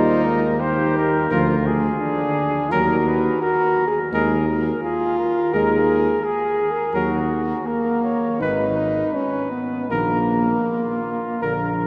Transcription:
Already playing: D#2 G3 D#4 A#4 C5
0.24 G#3 A#4
0.59 A#3 G4 C5
0.96 A#4
1.30 D2 F3 F4 A#4
1.67 G#4
2.01 D4
2.71 D#2 F#3 F#4 A#4
3.07 B4
3.41 F#4 A#4
3.88 G#4
4.13 D#2 G#3 G#4 A#4
4.48 A#4
4.82 F4 G#4
5.19 A#4
5.53 D#2 G#3 G#4 A#4
6.24 G#4
6.71 A#4
6.94 D#2 F#3 F#4 A#4
7.65 A#3 A#4
8.03 C#5
8.41 G#1 D#3 D#4 B4
8.78 A#4
9.15 C#4 B4
9.52 B3
9.89 A#1 D#3 A#3 A#4
10.68 F4
11.42 A#1 D3 A#4

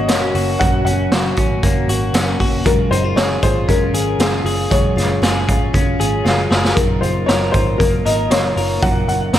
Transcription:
Already playing: F#2 A#3 F#4
0.08 F#1 F#3 A#3 C#4 F#4 C#5, snare, closed hi-hat
0.35 F#1 A#3 C#4 F#4, open hi-hat
0.59 F#1 F#2 F#3 A#3 C#4 F#4 F#5, kick, closed hi-hat
0.85 F#1 A#3 C#4 F#4 F#5, closed hi-hat
1.11 F#1 F#3 A#3 C#4 F#4, snare, closed hi-hat
1.37 G#1 A#3 C#4 F#4, kick, closed hi-hat
1.63 F#1 F#3 A#3 C#4 F#4, kick, closed hi-hat
1.88 G#1 A#3 C#4 F#4, closed hi-hat
2.13 F#1 F#3 A#3 C#4 F#4, snare, closed hi-hat
2.39 F#1 A#3 C#4 F#4, kick, open hi-hat
2.64 F#1 F#2 F#3 G#3 C#4 F4 A#4, kick, closed hi-hat
2.91 F#1 G#3 C#4 D#4 F4 C5, closed hi-hat
3.04 F4
3.16 F#1 F#3 G#3 C#4 F4 G#4 C#5, snare, closed hi-hat
3.42 G#1 G#3 C#4 F4 C5, kick, closed hi-hat
3.68 F#1 F#3 G#3 C#4 F4 A#4, kick, closed hi-hat
3.93 G#1 G#3 C#4 F4 G#4, closed hi-hat
4.19 F#1 F#3 G#3 C#4 F4 G#4, snare, closed hi-hat
4.44 F#1 G#3 C#4 F4 G#4, open hi-hat
4.70 F#1 F#2 F#3 G#3 C#4 F4 C#5, kick, closed hi-hat
4.96 F#1 G#3 C#4 F4, snare, closed hi-hat
5.22 F#1 F#3 G#3 C#4 F4 G#4, snare, closed hi-hat
5.47 G#1 G#3 C#4 F4, kick, closed hi-hat
5.73 F#1 F#3 G#3 C#4 F4, kick, closed hi-hat
5.99 G#1 G#3 C#4 F4 G#4, closed hi-hat
6.25 F#1 F#3 G#3 C#4 F4, snare
6.51 F#1 G#3 C#4 F4 G#4, snare
6.65 snare
6.75 F#1 F#2 F#3 A#3 D#4 F4 A#4, kick, closed hi-hat
7.01 F#1 D#4 F4 C5, closed hi-hat
7.05 A#3
7.26 F#1 F#3 A#3 A#4 C#5, snare, closed hi-hat
7.30 D#4 F4
7.52 G#1 D#4 F4 C5, kick, closed hi-hat
7.57 A#3
7.78 F#1 F#3 A#3 D#4 A#4, kick, closed hi-hat
7.82 F4
8.05 G#1 A#3 D#4 F4 A#4 D#5, closed hi-hat
8.30 F#1 F#3 A#3 D#4 F4 C#5, snare, closed hi-hat
8.57 F#1 A#3 D#4 F4 A#4, open hi-hat
8.82 F#1 F#2 F#3 A#3 D#4 F4 F#5, kick, closed hi-hat
9.08 F#1 A#3 D#4 F4 F#5, closed hi-hat
9.33 F#1 F#3 A#3 D#4 F4 A#4, snare, closed hi-hat

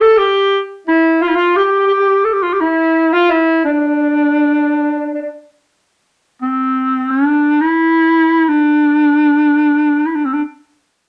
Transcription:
0.00 A4
0.17 G4
0.87 E4
1.22 F4
1.28 E4
1.35 F4
1.56 G4
1.64 G4
1.72 G4
1.79 G4
1.86 G4
1.93 G4
2.01 G4
2.10 G4
2.25 A4
2.33 G4
2.43 F4
2.53 G4
2.61 E4
3.13 F4
3.30 E4
3.65 D4
3.72 D4
3.79 D4
3.87 D4
3.94 D4
4.01 D4
4.09 D4
4.17 D4
4.24 D4
4.31 D4
4.39 D4
4.46 D4
4.54 D4
4.61 D4
4.68 D4
4.76 D4
4.83 D4
4.91 D4
4.99 D4
5.06 D4
5.14 D4
5.21 D4
6.42 C4
7.11 D4
7.61 E4
8.49 D4
10.06 E4
10.15 D4
10.25 C4
10.33 D4

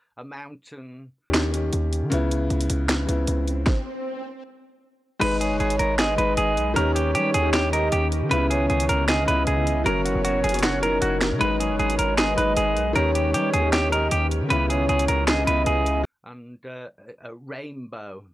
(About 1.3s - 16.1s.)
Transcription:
Already playing: D#2 D#3 C#4 G4
1.34 finger snap, snare, closed hi-hat
1.51 D#3 C#4 G4, closed hi-hat
1.73 D#2, closed hi-hat
1.93 closed hi-hat
2.03 D#3
2.10 C#2 C#3 B3 E4, closed hi-hat, swell
2.31 closed hi-hat
2.50 C#2, closed hi-hat
2.61 closed hi-hat
2.70 C#2, closed hi-hat
2.89 finger snap, snare, closed hi-hat
3.06 C#2 C#3 B3 E4, closed hi-hat
3.27 C#2, closed hi-hat
3.48 closed hi-hat
3.66 kick, snare
5.19 G#1 G#3 D#4 B4, closed hi-hat, crash
5.41 G#4 C#5, closed hi-hat
5.51 F#1
5.60 G#1 G#4, closed hi-hat
5.70 closed hi-hat
5.79 G#1 A#4, closed hi-hat
5.99 G#4 D#5, finger snap, snare, closed hi-hat
6.16 G#1 G#3 D#4 B4, closed hi-hat
6.37 G#1 G#4, closed hi-hat
6.57 B1, closed hi-hat
6.74 D#2 D#3 C#4 G4 A#4 C#5, closed hi-hat
6.95 G4, closed hi-hat
7.15 G3 G4, closed hi-hat
7.34 D#2 G#4, closed hi-hat
7.43 D#3 C#4 G4
7.53 G4, finger snap, snare, closed hi-hat
7.71 D#3 C#4 G4 A#4 D#5, closed hi-hat
7.92 D#2 G4, closed hi-hat
8.12 closed hi-hat
8.22 D#3
8.29 C#2 C#3 B3 E4 B4, closed hi-hat
8.50 G#4 C#5, closed hi-hat
8.70 C#2 G#4, closed hi-hat
8.80 closed hi-hat
8.89 C#2 A#4, closed hi-hat
9.08 G#4 D#5, finger snap, snare, closed hi-hat
9.25 C#2 C#3 B3 E4 B4, closed hi-hat
9.47 C#2 G#4, closed hi-hat
9.67 closed hi-hat
9.84 F#1 F#3 C#4 A#4 C#5, closed hi-hat
10.05 F#4, closed hi-hat
10.15 F#1
10.25 F#4, closed hi-hat
10.44 F#1 G#4, closed hi-hat
10.49 F#3, closed hi-hat
10.54 C#4 C#5, closed hi-hat
10.59 closed hi-hat
10.63 F#4, finger snap, snare, closed hi-hat
10.81 F#3 C#4 D#4 A#4, closed hi-hat
11.02 F#1 F#4, closed hi-hat
11.21 finger snap, snare, closed hi-hat
11.32 C#3
11.39 G#1 G#3 D#4 B4, closed hi-hat
11.60 G#4 C#5, closed hi-hat
11.70 F#1
11.79 G#1 G#4, closed hi-hat
11.90 closed hi-hat
11.99 G#1 A#4, closed hi-hat
12.18 G#4 D#5, finger snap, snare, closed hi-hat
12.36 G#1 G#3 D#4 B4, closed hi-hat
12.57 G#1 G#4, closed hi-hat
12.76 B1, closed hi-hat
12.93 D#2 D#3 C#4 G4 A#4 C#5, closed hi-hat
13.15 G4, closed hi-hat
13.34 G3 G4, closed hi-hat
13.54 D#2 G#4, closed hi-hat
13.62 D#3 C#4 G4
13.73 G4, finger snap, snare, closed hi-hat
13.90 D#3 C#4 G4 A#4 D#5, closed hi-hat
14.11 D#2 G4, closed hi-hat
14.31 closed hi-hat
14.41 D#3
14.49 C#2 C#3 B3 E4 B4, closed hi-hat
14.70 G#4 C#5, closed hi-hat
14.89 C#2 G#4, closed hi-hat
14.99 closed hi-hat
15.08 C#2 A#4, closed hi-hat
15.28 G#4 D#5, finger snap, snare, closed hi-hat
15.45 C#2 C#3 B3 E4 B4, closed hi-hat
15.66 C#2 G#4, closed hi-hat
15.86 closed hi-hat

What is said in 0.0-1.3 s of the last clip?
a mountain